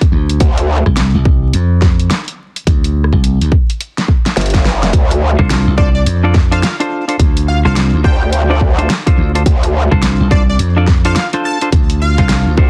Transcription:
0.01 kick, closed hi-hat
0.12 D2
0.29 closed hi-hat
0.40 D2, kick, closed hi-hat
0.58 closed hi-hat
0.86 C2, kick, cross-stick
0.97 snare, closed hi-hat
1.14 C2
1.25 kick
1.53 F2, closed hi-hat
1.82 kick, snare
2.00 closed hi-hat
2.11 snare, closed hi-hat
2.28 closed hi-hat
2.56 closed hi-hat
2.67 D2, kick, closed hi-hat
2.84 closed hi-hat
3.04 cross-stick
3.13 C2, kick
3.24 closed hi-hat
3.41 D2, closed hi-hat
3.52 kick
3.70 closed hi-hat
3.81 closed hi-hat
3.98 snare, closed hi-hat
4.08 kick
4.26 snare, closed hi-hat
4.37 G1, snare, closed hi-hat
4.41 closed hi-hat
4.46 closed hi-hat
4.50 kick, closed hi-hat
4.55 snare, closed hi-hat
4.65 snare
4.83 snare, closed hi-hat
4.93 D2, kick, closed hi-hat
5.11 closed hi-hat
5.39 C2 D4 F4 A4 C5, kick, cross-stick
5.50 snare, closed hi-hat
5.67 C2
5.77 D4 F4 A4 C5 D5, kick
5.95 D5
6.06 F2, closed hi-hat
6.23 D4 F4 A4 D5
6.34 kick, snare
6.51 D4 F4 A4 C5 F5, closed hi-hat
6.63 F5, snare, closed hi-hat
6.80 D4 F4 A4 C5, closed hi-hat
7.08 D4 F4 A4 C5, closed hi-hat
7.19 D2, kick, closed hi-hat
7.37 closed hi-hat
7.48 F5
7.65 C2 D4 F4 A4 C5 F5, cross-stick
7.76 snare, closed hi-hat
7.94 D2
8.04 D2 D4 F4 A4 C5 G5, kick
8.33 closed hi-hat
8.50 D4 F4 A4 D5
8.61 kick
8.78 D4 F4 A4 C5, closed hi-hat
8.90 snare, closed hi-hat
9.06 D4 F4 A4 C5, kick, closed hi-hat
9.18 D2
9.35 D4 F4 A4 C5, closed hi-hat
9.46 D2, kick, closed hi-hat
9.63 closed hi-hat
9.91 C2 D4 F4 A4 C5, kick, cross-stick
10.02 snare, closed hi-hat
10.20 C2
10.31 D4 F4 A4 C5 D5, kick
10.49 D5
10.59 F2, closed hi-hat
10.76 D4 F4 A4 D5
10.87 kick, snare
11.05 D4 F4 A4 C5 F5, closed hi-hat
11.16 F5, snare, closed hi-hat
11.33 D4 F4 A4 C5, closed hi-hat
11.45 A5
11.61 D4 F4 A4 C5, closed hi-hat
11.72 D2, kick, closed hi-hat
11.90 closed hi-hat
12.02 F5
12.18 C2 D4 F4 A4 C5, kick, cross-stick, closed hi-hat
12.29 snare, closed hi-hat
12.46 D2
12.57 D2 D4 F4 A4 C5, kick

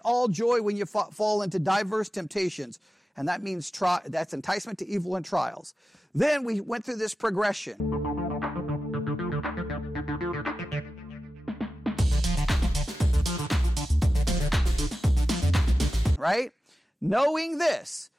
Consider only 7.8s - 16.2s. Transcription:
Already playing: D2 D3 A3 A4
7.92 D3
8.05 D3
8.17 F3
8.30 D3
8.43 D4, clap
8.55 F3
8.68 D3
8.93 D3
9.06 D3
9.19 F3
9.32 D3
9.44 D4, clap
9.57 F3
9.70 D3
9.95 D3
10.08 D3
10.21 F3
10.33 D3
10.46 D4, clap
10.59 F3
10.71 D3
11.48 snare
11.61 snare
11.86 snare
11.98 D2 D3, kick, tambourine, crash, shaker
12.11 D3, snare, shaker
12.24 D1 F3, open hi-hat, tambourine, shaker
12.37 D3, snare, shaker
12.49 D4, kick, snare, clap, tambourine, shaker
12.62 F3, snare, shaker
12.75 D3, open hi-hat, tambourine, shaker
12.88 snare, shaker
13.00 D3, kick, tambourine, shaker
13.13 D2 D3, snare, shaker
13.25 F3, snare, open hi-hat, tambourine, shaker
13.39 D3, shaker
13.50 D4, kick, snare, clap, tambourine, shaker
13.64 F3, shaker
13.76 D3, open hi-hat, tambourine, shaker
13.89 D2, shaker
14.02 D2 D3, kick, tambourine, shaker
14.15 D3, snare, shaker
14.27 D1 F3, snare, open hi-hat, tambourine, shaker
14.40 D3, snare, shaker
14.53 D4, kick, clap, tambourine, shaker
14.65 F3, snare, tambourine, shaker
14.78 D3, snare, open hi-hat, shaker
14.91 snare, tambourine, shaker
15.04 D3, kick, tambourine, shaker
15.16 D3, snare, shaker
15.29 F3, snare, open hi-hat, tambourine, shaker
15.42 F2 D3, shaker
15.54 D4, kick, snare, clap, tambourine, shaker
15.67 C2 F3, snare, shaker
15.80 D3, snare, open hi-hat, tambourine, shaker
15.93 A1, snare, tambourine, shaker
16.05 D2 D3, kick, tambourine, shaker

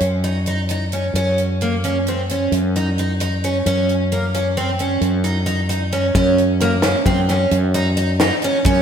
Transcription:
0.00 F#2, closed hi-hat
0.24 D#4, closed hi-hat
0.46 D#4, closed hi-hat
0.69 D#4, closed hi-hat
0.92 C#4, closed hi-hat
1.14 F#2 C#4, closed hi-hat
1.38 closed hi-hat
1.61 A#3, closed hi-hat
1.84 C#4, closed hi-hat
2.07 C4, closed hi-hat
2.29 C#4, closed hi-hat
2.52 F#2, closed hi-hat
2.76 D#4, closed hi-hat
2.98 D#4, closed hi-hat
3.20 D#4, closed hi-hat
3.44 C#4, closed hi-hat
3.66 F#2 C#4, closed hi-hat
3.89 closed hi-hat
4.12 A#3, closed hi-hat
4.34 C#4, closed hi-hat
4.57 C4, closed hi-hat
4.79 C#4, closed hi-hat
5.01 F#2, closed hi-hat
5.24 D#4, closed hi-hat
5.46 D#4, closed hi-hat
5.69 D#4, closed hi-hat
5.92 C#4, closed hi-hat
6.15 F#2 C#4, kick, closed hi-hat
6.38 closed hi-hat
6.60 A#3, snare, closed hi-hat
6.82 C#4, snare, closed hi-hat
7.06 F#2 C4, kick, closed hi-hat
7.29 C#4, snare, closed hi-hat
7.51 F#2, closed hi-hat
7.74 D#4, closed hi-hat
7.97 D#4, closed hi-hat
8.20 D#4, snare, closed hi-hat
8.42 C#4, closed hi-hat
8.64 F#2 C#4, kick, closed hi-hat

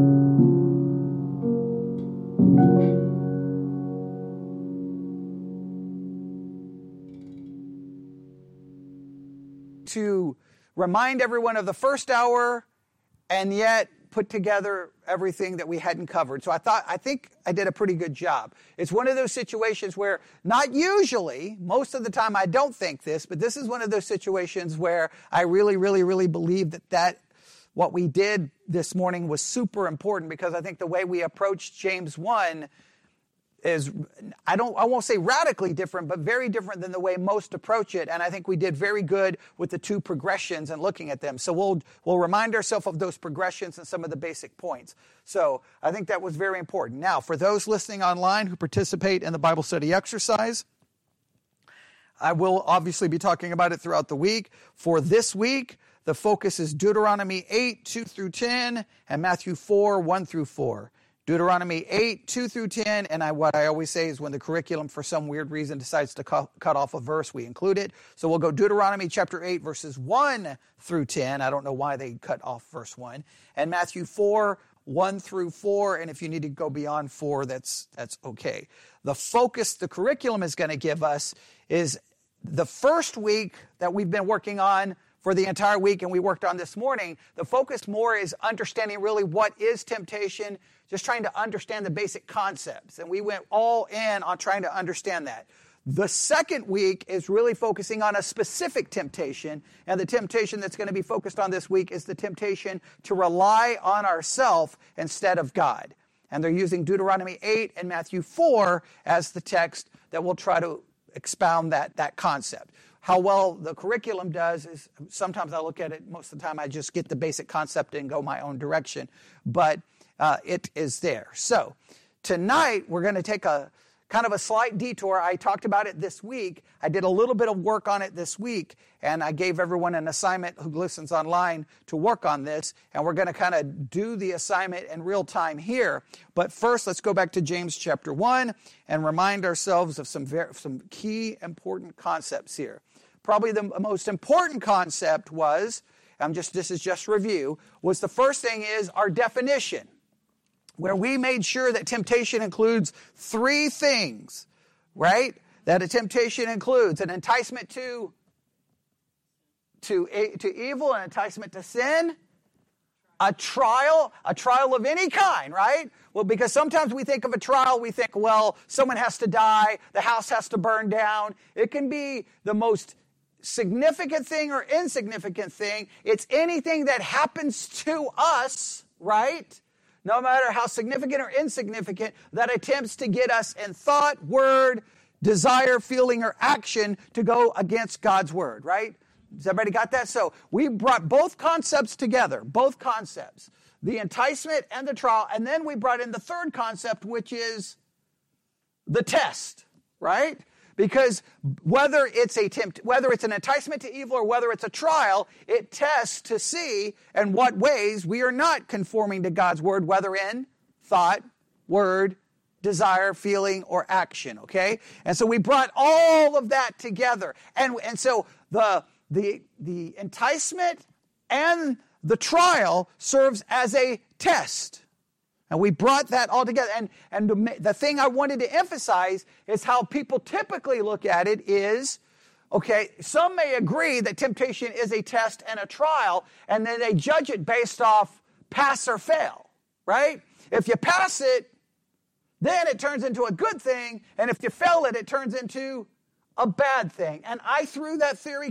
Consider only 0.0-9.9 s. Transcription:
Already playing: F#2 C#3 F3 C#5 F#5
0.38 F3
1.42 A#3
2.39 F#2
2.46 C#3
2.53 F#3
2.58 F3 F#5
2.69 A#4
2.76 C#5

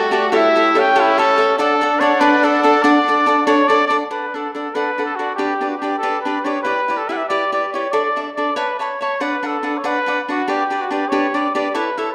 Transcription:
Already playing: G3 A3 F#4 D5
0.11 G4 A4 D5 E5
0.32 E4 G4 A4 C#5 E5
0.37 E5
0.55 G4 A4 C#5 E5
0.75 C#4 G4 A4 C#5 E5
0.80 G5
0.96 G4 A4 C#5 E5
1.01 E4
1.18 G4 A4 C#5 E5
1.36 G4 A4 C#5 E5
1.58 D4 A4 D5 F#5
1.81 D4 A4 D5 F#5
2.00 D4 A4 C#5 D5 F#5
2.21 D4 A4 B4 D5 F#5
2.43 D4 A4 D5 F#5
2.63 D4 A4 D5 F#5
2.83 D4 A4 D5 F#5
3.08 D4 A4 D5 F#5
3.26 D4 A4 D5 F#5
3.46 D4 A4 C#5 D5 F#5
3.68 D4 A4 D5 F#5
3.88 D4 A4 D5 F#5
4.11 D4 A4 B4 D5 F#5
4.34 D4 A4 D5 F#5
4.53 D4 A4 D5 F#5
4.75 D4 A4 B4 D5 F#5
4.98 D4 A4 D5 F#5
5.06 A4
5.16 D4 F#4 A4 D5
5.20 F#5
5.35 D4 G4 B4
5.39 D5
5.61 D4 G4 B4 D5
5.69 F#4
5.78 D4 G4
5.83 G4 B4 D5
5.98 A4
6.03 D4 G4 B4 D5
6.22 D4 B4
6.26 G4 B4 D5
6.44 D4 G4 B4 C#5 D5
6.63 E4 G4 B4 D5
6.88 E4 G4 B4 D5
6.98 A4
7.09 E4 G4 B4 D5 E5 F#5
7.17 E5
7.29 E4 G4 B4 D5
7.52 E4 G4 B4 D5
7.73 E4 G4 B4 C#5 D5
7.92 D4 A4 D5 E5
8.16 D4 A4 D5 E5
8.23 D5
8.35 D4 A4 D5 E5
8.56 B4 C#5 E5 A5 B5
8.79 C#5 E5 A5 B5
9.01 C#5 E5 A5 B5
9.20 D4 B4 D5 F#5
9.43 D4 A4 B4 D5 F#5
9.63 D4 A4 B4 D5 F#5
9.78 C#5
9.84 D4 B4 D5 F#5
10.06 D4 B4 D5 F#5
10.29 D4 F#4 B4 D5 F#5
10.48 D4 G4 B4 D5
10.70 D4 G4 B4 D5
10.81 F#4
10.91 D4 G4 B4 D5
11.09 D4 G4 B4 C#5 D5
11.34 D4 G4 B4 D5
11.55 D4 G4 B4 D5
11.74 E4 A4 B4 C#5 E5
11.97 E4 A4 C#5 E5

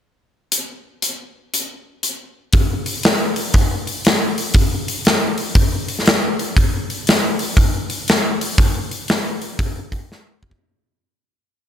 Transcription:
0.52 closed hi-hat
1.02 closed hi-hat
1.54 closed hi-hat
2.03 closed hi-hat
2.53 kick, open hi-hat
2.86 open hi-hat
3.03 snare, open hi-hat
3.36 open hi-hat
3.54 kick, open hi-hat
3.87 open hi-hat
4.05 snare, open hi-hat
4.38 open hi-hat
4.54 kick, open hi-hat
4.88 open hi-hat
5.05 snare, open hi-hat
5.38 open hi-hat
5.55 kick, open hi-hat
5.88 open hi-hat
5.99 snare
6.06 snare, open hi-hat
6.39 open hi-hat
6.57 kick, open hi-hat
6.90 open hi-hat
7.07 snare, open hi-hat
7.39 open hi-hat
7.57 kick, open hi-hat
7.90 open hi-hat
8.08 snare, open hi-hat
8.41 open hi-hat
8.58 kick, open hi-hat
8.91 open hi-hat
9.08 snare, open hi-hat
9.42 open hi-hat
9.59 kick, open hi-hat
9.92 kick, open hi-hat
10.12 snare
10.43 kick
10.51 kick

